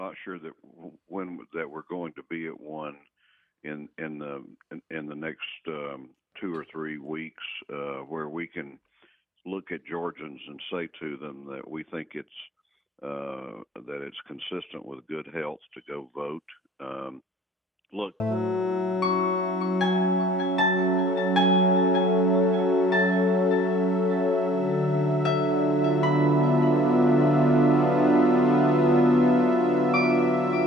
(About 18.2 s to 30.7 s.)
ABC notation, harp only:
X:1
M:4/4
L:1/8
Q:1/4=77
K:F#m
V:1 name="Harp"
g z c'2 g2 a2 | g4 a4- | a z e2 b4- | b3 z3 d'2 |]